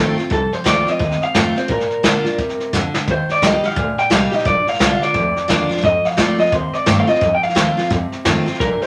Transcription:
Already playing: A#1 C3 D#3 A3 C4 F4 A4
0.18 C4 F4, muted upright bass stroke, snare
0.30 C2 F2 A4, kick, snare
0.52 C5, muted upright bass stroke, snare
0.64 D2 D#3 A3 C4 F4 D5, kick, snare, hi-hat pedal
0.87 C4 F4 D#5, muted upright bass stroke, snare
0.99 D#2 C3, kick, snare
1.11 snare
1.22 F5, muted upright bass stroke, snare
1.34 F2 D#3 A3 C4 F4, kick, snare, hi-hat pedal
1.56 C4 F4 C5, snare
1.68 A#2 A#4, kick, snare
1.80 snare
1.90 muted upright bass stroke, snare
2.03 A2 D3 A#3 D4 F4, kick, snare, hi-hat pedal
2.24 D4 F4, muted upright bass stroke, snare
2.38 G2 C3, kick, snare
2.49 snare
2.60 muted upright bass stroke, snare
2.73 F2 D3, kick, snare, hi-hat pedal
2.94 snare
3.07 D#2 D#3 C5, kick, snare
3.29 D5, muted upright bass stroke, snare
3.36 snare
3.42 C#2 G3 A#3 D#4 G4 D#5, kick, snare, hi-hat pedal
3.64 D#4 G4 F5, snare
3.70 snare
3.76 D2 A#2, kick, snare
3.98 G5, muted upright bass stroke, snare
4.10 C2 G3 A#3 D#4 G4 F5, kick, snare, hi-hat pedal
4.32 D#4 G4 D#5, muted upright bass stroke, snare
4.39 snare
4.45 A#1 A#2 D5, kick, snare
4.67 F5, muted upright bass stroke, snare
4.74 snare
4.79 C2 D3 A#3 D4 F4, kick, snare, hi-hat pedal
4.93 F5
5.02 D5, snare
5.14 D2 F2, kick, snare
5.36 muted upright bass stroke, snare
5.48 D#2 D3 A#3 D4 F4, kick, snare, hi-hat pedal
5.69 D4 F4, snare
5.77 snare
5.83 F2 D#5, kick, snare
6.05 F5, muted upright bass stroke, snare
6.11 snare
6.17 D#3 A3 C4 F4 D5, kick, snare, hi-hat pedal
6.38 C4 F4 D#5, muted upright bass stroke, snare
6.46 snare
6.52 D#2 C3 C5, kick, snare
6.74 D5, snare
6.86 G2 D#3 A3 C4 F4, kick, snare, hi-hat pedal
7.00 F5
7.07 C4 F4 D#5, snare
7.15 snare
7.21 F2, kick, snare
7.35 G5
7.43 F5, muted upright bass stroke, snare
7.49 snare
7.55 D#2 D#3 A3 C4 F4, kick, snare, hi-hat pedal
7.77 C4 F4, muted upright bass stroke, snare
7.84 snare
7.90 F2 C3, kick, snare
8.12 muted upright bass stroke, snare
8.25 F2 D#3 A3 C4 F4, kick, snare, hi-hat pedal
8.46 C4 F4, snare
8.54 snare
8.60 A#1 A#2 A#4, kick, snare
8.82 C5, muted upright bass stroke, snare

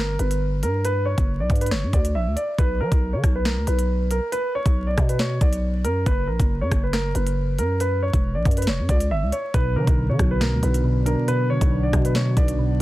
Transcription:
Already playing: G1 A#4
0.19 G1 B4, closed hi-hat
0.31 closed hi-hat
0.63 G2 A#4, closed hi-hat
0.85 B4, closed hi-hat
1.05 C#5
1.18 F#1, kick, closed hi-hat
1.40 B1 D5
1.50 G2, kick, closed hi-hat
1.56 closed hi-hat
1.61 B4, closed hi-hat
1.66 closed hi-hat
1.71 F#1 C#5, snare
1.83 G2
1.93 D2 D5, kick, closed hi-hat
2.05 closed hi-hat
2.15 A#1 E5
2.26 D2
2.36 D5, closed hi-hat
2.58 B1 B4, kick, closed hi-hat
2.80 F#3 A#4
2.92 B1, kick, closed hi-hat
3.13 D3 C#5
3.24 B1, kick, cross-stick, closed hi-hat
3.35 B4
3.45 A#4, snare, closed hi-hat
3.57 D2
3.67 B1 B4, closed hi-hat
3.79 closed hi-hat
4.11 A#4, closed hi-hat
4.32 B4, closed hi-hat
4.55 C#5
4.66 B1, kick, closed hi-hat
4.87 D5
4.98 B2, kick, cross-stick, closed hi-hat
5.09 B4, closed hi-hat
5.19 C#5, snare
5.41 B1 D5, kick, closed hi-hat
5.53 closed hi-hat
5.84 F#2 A#4, closed hi-hat
6.06 F#1 B4, kick, closed hi-hat
6.27 A#1 A#4
6.40 F#1, kick, closed hi-hat
6.61 F#2 C#5
6.71 F#1, kick, cross-stick, closed hi-hat
6.83 B4
6.93 A#4, snare, closed hi-hat
7.14 F#1 B4, closed hi-hat
7.27 closed hi-hat
7.58 F#2 A#4, closed hi-hat
7.80 B4, closed hi-hat
8.03 C#5
8.13 E1, kick, closed hi-hat
8.35 A#1 D5
8.45 F#2, kick, closed hi-hat
8.51 closed hi-hat
8.57 B4, closed hi-hat
8.62 closed hi-hat
8.67 E1 C#5, snare
8.79 F#2
8.89 C#2 D5, kick, closed hi-hat
9.00 closed hi-hat
9.11 G1 E5
9.22 C#2
9.32 C#5, closed hi-hat
9.54 B1 B2 B3 D4 F#4 B4, kick, closed hi-hat
9.76 D3 F#3 A#4
9.87 B1, kick, closed hi-hat
9.98 B2
10.09 D3 C#5
10.19 B1 F#3, kick, cross-stick, closed hi-hat
10.31 B4
10.40 B2 A#4, snare, closed hi-hat
10.53 D2
10.63 B1 B3 B4, closed hi-hat
10.74 closed hi-hat
10.84 B2
11.06 D4 A#4, closed hi-hat
11.28 B2 B4, closed hi-hat
11.50 D3 C#5
11.61 B1, kick, closed hi-hat
11.72 B2
11.83 D5
11.93 B2 F#3, kick, cross-stick, closed hi-hat
12.05 B4, closed hi-hat
12.15 B2 C#5, snare
12.37 B1 B3 D5, kick, closed hi-hat
12.48 closed hi-hat
12.59 B2

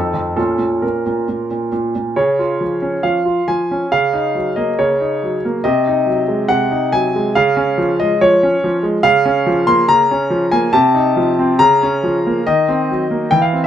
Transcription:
Already playing: F2 C4 D#4 A4
0.14 F2
0.36 A#2 C#4 F4 A4
0.59 A#2
0.82 A#2 A#4
1.06 A#2
1.29 A#2
1.51 A#2
1.72 A#2
1.95 A#2
2.16 C#3 C#5
2.39 F4
2.61 F3
2.82 C#4
3.03 F3 F5
3.25 F4
3.48 F3 G#5
3.71 C#4
3.92 C#3 F5
4.13 D#4
4.35 F#3
4.56 A#3 D#5
4.79 C#3 C#5
5.00 D#4
5.23 F#3
5.45 A#3
5.64 C3 D#5
5.87 D#4
6.06 F#3
6.28 G#3
6.49 C3 F#5
6.71 D#4
6.92 F#3 G#5
7.15 G#3
7.35 C#3 F5
7.57 C#4
7.78 F3
8.00 G#3 D#5
8.21 F3 C#5
8.43 C#4
8.64 F3
8.83 G#3
9.03 C#3 F5
9.26 C#4
9.46 F3
9.67 A#3 C6
9.88 C#3 A#5
10.11 C#4
10.30 F3
10.52 A#3 G#5
10.73 C3 A5
10.95 D#4
11.16 F3
11.39 C4
11.59 C#3 A#5
11.83 C#4
12.03 F3
12.27 A#3
12.47 D#3 D#5
12.69 C4
12.91 F#3
13.11 A#3
13.31 E3 G5
13.42 F5
13.53 C4

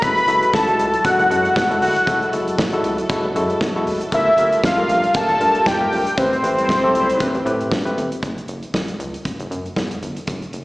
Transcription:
0.02 F#1 F#3 G#3 E4 F#4 A4 B5, kick, closed hi-hat
0.17 closed hi-hat
0.28 F#1 G#3 E4 F#4 A4, closed hi-hat
0.43 closed hi-hat
0.53 A1 A5, kick, snare
0.67 G#3 E4 F#4 A4, closed hi-hat
0.79 C#2, closed hi-hat
0.94 closed hi-hat
1.04 G#3 E4 F#4 A4 F#5, kick, closed hi-hat
1.19 F#1, closed hi-hat
1.30 F#2 G#3 E4 F#4 A4, closed hi-hat
1.45 closed hi-hat
1.56 E2, kick, snare
1.70 G#3 E4 F#4 A4, closed hi-hat
1.81 G1 F#5, open hi-hat
1.96 closed hi-hat
2.07 F#1 G#3 E4 F#4 A4, kick, closed hi-hat
2.22 closed hi-hat
2.33 F#1 G#3 E4 F#4 A4, closed hi-hat
2.48 closed hi-hat
2.58 A1, kick, snare
2.72 G#3 E4 F#4 A4, closed hi-hat
2.84 C#2, closed hi-hat
2.98 closed hi-hat
3.09 G#3 E4 F#4 A4, kick, closed hi-hat
3.24 F#1
3.35 F#2 G#3 E4 F#4 A4, closed hi-hat
3.50 closed hi-hat
3.61 E2, kick, snare
3.75 G#3 E4 F#4 A4
3.87 G#1, open hi-hat
4.01 closed hi-hat
4.12 G1 G3 A3 F4 G4 A#4 E5, kick, closed hi-hat
4.38 G1 A3 F4 G4 A#4, closed hi-hat
4.53 closed hi-hat
4.63 A1 F5, kick, snare
4.78 A3 F4 G4 A#4
4.89 A#1, closed hi-hat
5.04 closed hi-hat
5.14 A3 F4 G4 A#4 A5, kick, closed hi-hat
5.29 G1, closed hi-hat
5.40 G2 A3 F4 G4 A#4, closed hi-hat
5.55 closed hi-hat
5.66 F2 G5, kick, snare
5.80 A3 F4 G4 A#4
5.92 A#1, open hi-hat
6.07 closed hi-hat
6.17 A1 A3 C4 G4 B4 C5, kick, closed hi-hat
6.33 closed hi-hat
6.43 A1 A3 C4 G4 B4, closed hi-hat
6.57 G3 E4 C5, closed hi-hat
6.69 B1, kick, snare
6.83 A3 C4 G4 A4
6.94 C#2 G3 E4 C5, closed hi-hat
7.10 closed hi-hat
7.20 A3 C4 G4 B4, kick, closed hi-hat
7.34 A1, closed hi-hat
7.45 A2 A3 C4 G4 B4, closed hi-hat
7.61 closed hi-hat
7.71 G2, kick, snare
7.85 A3 C4 G4 B4, closed hi-hat
7.97 G1, closed hi-hat
8.12 closed hi-hat
8.23 F#1, kick, closed hi-hat
8.38 closed hi-hat
8.48 F#1, closed hi-hat
8.63 closed hi-hat
8.74 A1, kick, snare
8.88 closed hi-hat
8.99 C#2, closed hi-hat
9.14 closed hi-hat
9.25 kick, closed hi-hat
9.40 F#1, closed hi-hat
9.51 F#2, closed hi-hat
9.66 closed hi-hat
9.76 E2, kick, snare
9.91 closed hi-hat
10.02 G1, closed hi-hat
10.17 closed hi-hat
10.27 F#1, kick, closed hi-hat
10.42 closed hi-hat
10.53 F#1, closed hi-hat

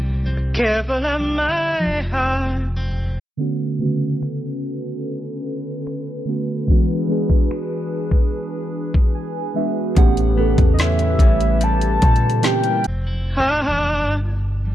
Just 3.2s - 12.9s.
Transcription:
3.37 D3 A3 B3 C#4 F#4 A4 B4
3.79 C#3 A3 B3 C#4 F#4
3.85 D3
4.23 finger snap
5.87 finger snap
6.25 D3 A3 B3 C#4 F#4
6.67 E3 G#3 B3 D4 F#4 G#4, kick
7.07 E3 G#3 B3 D4 G#4
7.30 kick
7.51 finger snap
8.11 kick
8.94 kick
9.15 G#5
9.54 E3 G#3 B3 D4 F#4 E5
9.95 A1 A2 C#3 E3 A3 B3 C#4 G4 B4 F#5, kick, closed hi-hat
10.17 closed hi-hat
10.36 E3 A3 B3 C#4 A4
10.58 E2, kick, closed hi-hat
10.74 D#5
10.79 C#4 E5, snare, closed hi-hat
10.99 closed hi-hat
11.19 A1 G3 C#4, kick, closed hi-hat
11.41 closed hi-hat
11.61 G3 A5, closed hi-hat
11.81 closed hi-hat
12.02 A#2 G3, kick, closed hi-hat
12.16 closed hi-hat
12.30 closed hi-hat
12.41 A#2 E3 G3 A#3 C4 C#4 E4 G4 A#4 G5, snare, closed hi-hat
12.64 closed hi-hat

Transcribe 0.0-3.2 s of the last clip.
Be careful of my heart.